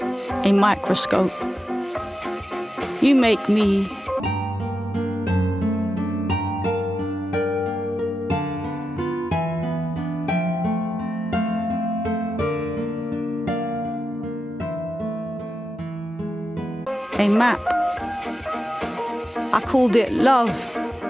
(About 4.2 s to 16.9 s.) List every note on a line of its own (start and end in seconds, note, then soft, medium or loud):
4.23 5.23 G2 medium
4.23 5.23 G5 medium
4.23 5.22 A#5 loud
4.60 4.93 A#3 medium
4.94 5.24 A#3 medium
4.94 5.24 D4 medium
5.27 6.27 F#2 medium
5.27 6.25 C5 loud
5.27 6.26 A5 medium
5.61 5.95 A3 medium
5.96 6.27 A3 medium
5.96 6.27 D4 medium
6.29 8.27 G2 loud
6.29 6.62 G5 medium
6.29 6.62 A#5 loud
6.64 7.32 A#4 medium
6.64 7.28 F5 medium
6.64 7.29 A5 loud
6.99 7.99 D4 medium
7.33 7.98 A#4 medium
7.33 7.95 D5 medium
7.33 7.96 G5 loud
7.66 8.31 A#3 medium
7.99 8.31 A#4 medium
8.30 8.98 D3 loud
8.30 9.26 F5 loud
8.30 9.26 A5 loud
8.64 8.97 B3 medium
8.98 9.27 B3 medium
8.98 9.27 F4 medium
9.31 10.27 E3 loud
9.31 10.26 E5 medium
9.31 10.26 G#5 loud
9.63 9.95 B3 medium
9.96 10.26 B3 medium
9.96 10.26 D4 medium
10.28 12.34 F3 medium
10.28 11.29 E5 loud
10.28 11.28 G5 loud
10.64 11.32 A3 medium
10.99 11.69 C4 medium
11.33 12.04 A3 medium
11.33 12.00 C5 medium
11.33 12.00 F5 loud
11.70 12.39 C4 medium
12.05 12.39 A3 medium
12.05 12.37 A4 medium
12.05 12.38 C5 loud
12.39 14.57 D3 medium
12.39 13.43 A#4 medium
12.39 13.43 D5 loud
12.77 13.46 A#3 medium
13.12 13.84 D4 medium
13.47 14.22 A#3 medium
13.47 14.57 D5 medium
13.47 14.57 F5 loud
13.85 14.61 D4 medium
14.23 14.61 A#3 medium
14.60 15.74 E3 medium
14.60 16.51 C5 medium
14.60 16.51 E5 medium
15.00 15.38 A3 medium
15.39 15.74 A3 soft
15.39 15.74 C4 soft
15.78 16.86 E3 medium
16.19 16.56 G#3 soft
16.57 16.86 G#3 soft
16.57 16.86 B3 soft
16.57 16.86 B4 medium